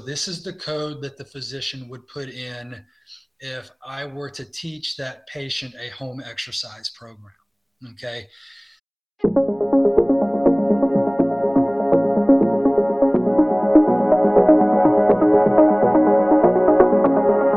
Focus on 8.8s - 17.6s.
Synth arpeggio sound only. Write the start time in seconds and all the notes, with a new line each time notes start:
9.24 G#3
9.36 C#4
9.48 G#3
9.60 G#3
9.73 C#4
9.85 G#3
9.97 G#3
10.09 C#4
10.21 G#3
10.34 G#3
10.46 C#4
10.58 G#3
10.70 G#3
10.82 C#4
10.94 G#3
11.07 G#3
11.19 C#4
11.31 G#3
11.43 G#3
11.56 C#4
11.68 G#3
11.80 G#3
11.92 C#4
12.04 G#3
12.16 G#3
12.29 C#4
12.41 G#3
12.53 G#3
12.65 C#4
12.77 G#3
12.89 G#3
13.02 C#4
13.14 G#3
13.26 G#3
13.38 D#4
13.51 G#3
13.63 G#3
13.75 D#4
13.87 G#3
13.99 G#3
14.12 D#4
14.24 G#3
14.36 G#3
14.48 D#4
14.60 G#3
14.73 G#3
14.85 D#4
14.97 G#3
15.09 G#3
15.21 D#4
15.33 G#3
15.46 G#3
15.58 D#4
15.70 G#3
15.82 G#3
15.95 D#4
16.07 G#3
16.19 G#3
16.31 D#4
16.43 D#5
16.55 F#4
16.68 D#4
16.80 F#4
16.92 G#3
17.04 C#4
17.16 G#3
17.29 G#3
17.41 C#4
17.53 G#3